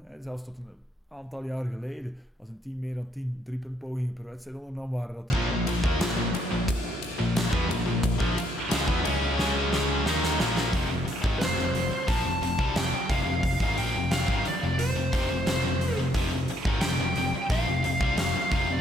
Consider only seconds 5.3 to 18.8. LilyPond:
<<
  \new Staff \with { instrumentName = "Lead electric guitar" } { \time 4/4 \key bes \major \tempo 4 = 89 r1 | r1 | r4 c''4 a''4 g''8 f''8 | f''8 g''8 f''8 d''8 c''4 c''8. r16 |
r4 g''4 f''4 f''8 f''16 d''16 | }
  \new Staff \with { instrumentName = "Overdriven electric guitar" } { \clef bass \time 4/4 \key bes \major <bes, f>16 <bes, f>16 <bes, f>16 <ees bes>16 <bes, f>16 <bes, f>16 r16 <bes, f>16 r8. <bes, f>8 <e b>16 <bes, f>16 <bes, f>16~ | <bes, f>16 <bes, f>16 r8 <des aes>16 <e b>16 <des aes des'>8 <des aes des'>4 <ees bes ees'>8 <bes, f bes>8 | r1 | r1 |
r1 | }
  \new Staff \with { instrumentName = "Distorted electric guitar" } { \clef bass \time 4/4 \key bes \major <bes, f>16 <bes, f>16 <bes, f>16 <ees bes>16 <bes, f>16 <bes, f>16 r16 <bes, f>16 r8. <bes, f>8 <e b>16 <bes, f>16 <bes, f>16~ | <bes, f>16 <bes, f>16 r8 <des aes>16 <e b>16 <des aes des'>8 <des aes des'>4 <ees bes ees'>8 <bes, f bes>8 | <f, c>16 <f, c>16 r16 <aes, ees>16 <f, c>16 <f, c>16 <f, c>16 r16 <bes, f>16 <f, c>16 <f, c>16 <c g>16 <f, c>16 r16 <f, c>16 <f, c>16~ | <f, c>16 <aes, ees>16 <bes, f>16 <f, c>8 <aes, ees>16 r16 <f, c>8 <f, c>16 <f, c>16 <f, c>16 <f, c>16 <f, c>8 <f, c>16 |
<f, c>16 <f, c>16 r16 <aes, ees>16 <f, c>16 <f, c>16 <f, c>16 r16 <bes, f>16 <f, c>16 <f, c>16 <c g>16 <f, c>16 r16 <f, c>16 <f, c>16 | }
  \new Staff \with { instrumentName = "Distorted electric guitar" } { \clef bass \time 4/4 \key bes \major <bes, f>16 <bes, f>16 <bes, f>16 <ees bes>16 <bes, f>16 <bes, f>16 r16 <bes, f>16 r8. <bes, f>8 <e b>16 <bes, f>16 <bes, f>16~ | <bes, f>16 <bes, f>16 r8 <des aes>16 <e b>16 <des aes des'>8 <des aes des'>4 <ees bes ees'>8 <bes, f bes>8 | <f, c>16 <f, c>16 r16 <aes, ees>16 <f, c>16 <f, c>16 <f, c>16 r16 <bes, f>16 <f, c>16 <f, c>16 <c g>16 <f, c>16 r16 <f, c>16 <f, c>16~ | <f, c>16 <aes, ees>16 <bes, f>16 <f, c>8 <aes, ees>16 r16 <f, c>8 <f, c>16 <f, c>16 <f, c>16 <f, c>16 <f, c>8 <f, c>16 |
<f, c>16 <f, c>16 r16 <aes, ees>16 <f, c>16 <f, c>16 <f, c>16 r16 <bes, f>16 <f, c>16 <f, c>16 <c g>16 <f, c>16 r16 <f, c>16 <f, c>16 | }
  \new Staff \with { instrumentName = "Picked electric bass" } { \clef bass \time 4/4 \key bes \major bes,,16 bes,,16 bes,,16 ees,16 bes,,16 bes,,16 r16 bes,,16 r8. bes,,8 e,16 bes,,16 bes,,16~ | bes,,16 bes,,16 r8 des,16 e,16 des,8 des,4 ees,8 bes,,8 | f,,16 f,,16 r16 aes,,16 f,,16 f,,16 f,,16 r16 bes,,16 f,,16 f,,16 c,16 f,,16 r16 f,,16 f,,16~ | f,,16 aes,,16 bes,,16 f,,8 aes,,16 r16 f,,8 f,,16 f,,16 f,,16 f,,16 f,,8 f,,16 |
f,,16 f,,16 r16 aes,,16 f,,16 f,,16 f,,16 r16 bes,,16 f,,16 f,,16 c,16 f,,16 r16 f,,16 f,,16 | }
  \new DrumStaff \with { instrumentName = "Drums" } \drummode { \time 4/4 bd8 cymr16 bd16 <cymr sn>8 cymr8 <bd cymr>8 cymr8 <cymr sn>16 bd16 cymr8 | <bd cymr>16 bd16 cymr8 <cymr sn>16 bd16 cymr8 sn8 sn8 sn16 sn16 sn16 sn16 | <hho bd>8 hho16 bd16 <hho sn>16 sn16 hho8 <hho bd>8 hho16 bd16 <hho sn>8 <hho bd>8 | <hho bd>16 bd16 hho8 <hho sn>16 bd16 hho8 hho8 <hho bd>8 <hho sn>8 hho8 |
<hho bd>8 hho16 bd16 <hho sn>8 hho8 <hho bd>8 hho16 bd16 <hho sn>8 <hho bd>8 | }
>>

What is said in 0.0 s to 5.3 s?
Hè. Zelfs tot een aantal jaar geleden, als een team meer dan 10 driepuntpogingen per wedstrijd ondernam, waren dat